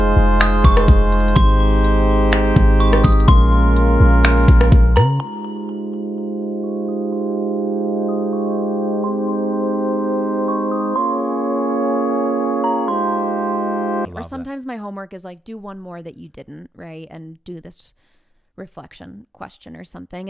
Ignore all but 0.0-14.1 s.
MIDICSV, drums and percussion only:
0, 0, Header, 1, 2, 480
1, 0, Start_track
1, 0, Key_signature, -4, "minor"
1, 0, Tempo, 480000
1, 1364, Time_signature, 4, 2, 24, 8
1, 14051, End_track
2, 0, Start_track
2, 0, Title_t, "Drums"
2, 401, Note_on_c, 9, 42, 72
2, 408, Note_on_c, 9, 26, 102
2, 501, Note_off_c, 9, 42, 0
2, 508, Note_off_c, 9, 26, 0
2, 644, Note_on_c, 9, 36, 99
2, 744, Note_off_c, 9, 36, 0
2, 769, Note_on_c, 9, 37, 87
2, 869, Note_off_c, 9, 37, 0
2, 882, Note_on_c, 9, 36, 104
2, 884, Note_on_c, 9, 42, 80
2, 982, Note_off_c, 9, 36, 0
2, 984, Note_off_c, 9, 42, 0
2, 1123, Note_on_c, 9, 42, 55
2, 1203, Note_off_c, 9, 42, 0
2, 1203, Note_on_c, 9, 42, 53
2, 1283, Note_off_c, 9, 42, 0
2, 1283, Note_on_c, 9, 42, 58
2, 1362, Note_off_c, 9, 42, 0
2, 1362, Note_on_c, 9, 42, 72
2, 1364, Note_on_c, 9, 36, 122
2, 1462, Note_off_c, 9, 42, 0
2, 1464, Note_off_c, 9, 36, 0
2, 1845, Note_on_c, 9, 42, 78
2, 1945, Note_off_c, 9, 42, 0
2, 2321, Note_on_c, 9, 42, 71
2, 2328, Note_on_c, 9, 26, 101
2, 2421, Note_off_c, 9, 42, 0
2, 2428, Note_off_c, 9, 26, 0
2, 2564, Note_on_c, 9, 36, 97
2, 2664, Note_off_c, 9, 36, 0
2, 2803, Note_on_c, 9, 42, 80
2, 2903, Note_off_c, 9, 42, 0
2, 2930, Note_on_c, 9, 37, 91
2, 3030, Note_off_c, 9, 37, 0
2, 3042, Note_on_c, 9, 42, 55
2, 3044, Note_on_c, 9, 36, 90
2, 3122, Note_off_c, 9, 42, 0
2, 3122, Note_on_c, 9, 42, 57
2, 3145, Note_off_c, 9, 36, 0
2, 3202, Note_off_c, 9, 42, 0
2, 3202, Note_on_c, 9, 42, 57
2, 3282, Note_off_c, 9, 42, 0
2, 3282, Note_on_c, 9, 42, 75
2, 3283, Note_on_c, 9, 36, 123
2, 3383, Note_off_c, 9, 36, 0
2, 3383, Note_off_c, 9, 42, 0
2, 3765, Note_on_c, 9, 42, 76
2, 3865, Note_off_c, 9, 42, 0
2, 4240, Note_on_c, 9, 42, 74
2, 4247, Note_on_c, 9, 26, 106
2, 4340, Note_off_c, 9, 42, 0
2, 4347, Note_off_c, 9, 26, 0
2, 4483, Note_on_c, 9, 36, 101
2, 4583, Note_off_c, 9, 36, 0
2, 4609, Note_on_c, 9, 37, 89
2, 4709, Note_off_c, 9, 37, 0
2, 4722, Note_on_c, 9, 36, 103
2, 4723, Note_on_c, 9, 42, 84
2, 4822, Note_off_c, 9, 36, 0
2, 4823, Note_off_c, 9, 42, 0
2, 4964, Note_on_c, 9, 42, 65
2, 4968, Note_on_c, 9, 37, 91
2, 5064, Note_off_c, 9, 42, 0
2, 5068, Note_off_c, 9, 37, 0
2, 14051, End_track
0, 0, End_of_file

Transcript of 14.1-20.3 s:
Or love that. sometimes my homework is like do one more that you didn't, right? And do this reflection question or something.